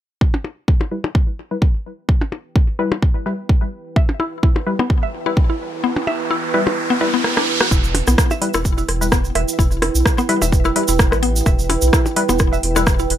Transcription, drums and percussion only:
0.21 kick
0.34 percussion blips
0.45 percussion blips
0.68 kick
0.81 percussion blips
1.04 percussion blips
1.15 kick
1.62 kick
2.09 kick
2.21 percussion blips
2.32 percussion blips
2.56 kick
2.92 percussion blips
3.02 kick
3.49 kick
3.96 kick
4.09 percussion blips
4.20 percussion blips
4.43 kick
4.56 percussion blips
4.79 percussion blips
4.90 kick
5.37 kick
5.96 percussion blips
6.07 percussion blips
6.67 percussion blips
7.24 cross-stick
7.37 cross-stick
7.61 cross-stick
7.71 kick, cabasa
7.84 cabasa
7.95 open hi-hat, percussion blips
8.07 cross-stick, cabasa
8.18 kick, cross-stick, cabasa
8.31 percussion blips, cabasa
8.42 open hi-hat
8.54 cross-stick, percussion blips, cabasa
8.65 kick, cabasa
8.78 cabasa
8.89 cross-stick, open hi-hat
9.02 cabasa
9.12 kick, cross-stick, cabasa
9.25 cabasa
9.35 cross-stick, open hi-hat
9.48 cabasa
9.59 kick, cabasa
9.71 cabasa
9.82 cross-stick, open hi-hat, percussion blips
9.95 cabasa
10.06 kick, cross-stick, cabasa
10.18 cross-stick, cabasa
10.29 open hi-hat
10.42 percussion blips, cabasa
10.52 kick, cabasa
10.65 cross-stick, cabasa
10.76 open hi-hat
10.88 cabasa
10.99 kick, cross-stick, cabasa
11.12 cross-stick, cabasa
11.23 open hi-hat
11.36 cabasa
11.46 kick, cross-stick, cabasa
11.59 cabasa
11.70 open hi-hat, percussion blips
11.82 cabasa
11.93 kick, cross-stick, cabasa
12.06 percussion blips, cabasa
12.16 open hi-hat
12.29 percussion blips, cabasa
12.39 kick, cross-stick, cabasa
12.53 cabasa
12.63 open hi-hat
12.76 cross-stick, cabasa
12.87 kick, cross-stick, cabasa
12.99 cabasa
13.10 open hi-hat

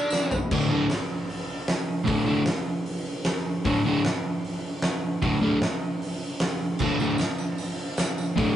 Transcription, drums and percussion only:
0.10 snare, tambourine
0.31 floor tom, tambourine
0.51 kick, crash
0.90 snare, open hi-hat
1.29 open hi-hat
1.68 snare, open hi-hat
2.07 kick, open hi-hat
2.46 snare, open hi-hat
2.86 open hi-hat
3.25 snare, open hi-hat
3.36 snare
3.65 kick, open hi-hat
4.05 snare, open hi-hat
4.45 open hi-hat
4.82 snare, open hi-hat
5.22 kick, open hi-hat
5.62 snare, open hi-hat
6.02 open hi-hat
6.40 snare, open hi-hat
6.79 kick, crash, tambourine
7.00 tambourine
7.10 tambourine
7.18 snare, open hi-hat, tambourine
7.38 tambourine
7.58 open hi-hat, tambourine
7.97 snare, open hi-hat, tambourine
8.08 tambourine
8.18 tambourine
8.38 kick, open hi-hat, tambourine

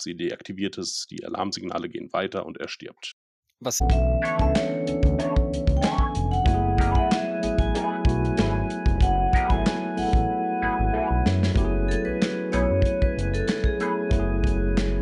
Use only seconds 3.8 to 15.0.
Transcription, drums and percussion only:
3.90 kick, closed hi-hat
4.25 closed hi-hat
4.39 kick, closed hi-hat
4.55 snare, clap, closed hi-hat
4.87 closed hi-hat
5.03 kick, closed hi-hat
5.20 closed hi-hat
5.36 kick
5.54 closed hi-hat
5.67 kick, closed hi-hat
5.82 snare, clap, closed hi-hat
5.98 kick
6.15 closed hi-hat
6.33 closed hi-hat
6.46 kick, closed hi-hat
6.78 kick, closed hi-hat
6.95 kick
7.11 snare, clap, closed hi-hat
7.43 closed hi-hat
7.58 kick, closed hi-hat
7.75 closed hi-hat
8.05 kick
8.09 closed hi-hat
8.25 closed hi-hat
8.37 snare, clap, closed hi-hat
8.70 closed hi-hat
8.86 kick, closed hi-hat
9.01 kick, closed hi-hat
9.33 kick, closed hi-hat
9.50 kick, closed hi-hat
9.66 snare, clap, closed hi-hat
9.97 open hi-hat
10.13 kick, closed hi-hat
11.26 snare
11.43 snare
11.56 kick, closed hi-hat
11.91 closed hi-hat
12.22 snare, clap, closed hi-hat
12.53 closed hi-hat
12.82 kick, closed hi-hat
13.02 kick
13.19 closed hi-hat
13.34 closed hi-hat
13.48 snare, clap, closed hi-hat
13.64 kick
13.80 closed hi-hat
14.11 kick, closed hi-hat
14.44 kick, closed hi-hat
14.77 snare, clap, closed hi-hat

